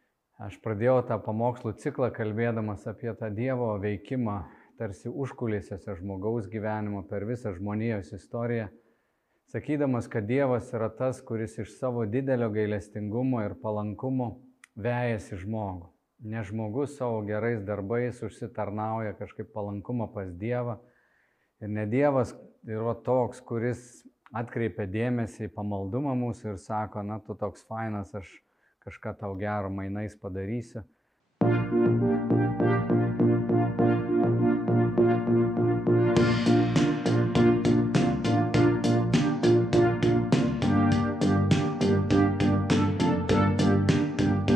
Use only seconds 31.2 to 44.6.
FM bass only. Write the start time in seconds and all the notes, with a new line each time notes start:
31.41 A#1
31.86 A#1
32.30 A#1
32.60 A#1
32.90 A#1
33.20 A#1
33.49 A#1
33.79 A#1
34.24 A#1
34.68 A#1
34.98 A#1
35.27 A#1
35.57 A#1
35.87 A#1
36.16 A#1
36.46 A#1
37.06 A#1
37.35 A#1
37.65 A#1
37.95 C2
38.25 A1
38.54 A#1
38.84 A#1
39.43 A#1
39.73 A#1
40.03 A#1
40.32 C2
40.62 G1
41.21 G1
41.81 G1
42.11 G1
42.40 G1
42.70 G1
43.00 F1
43.29 G1
43.59 G1
44.19 G1
44.48 G1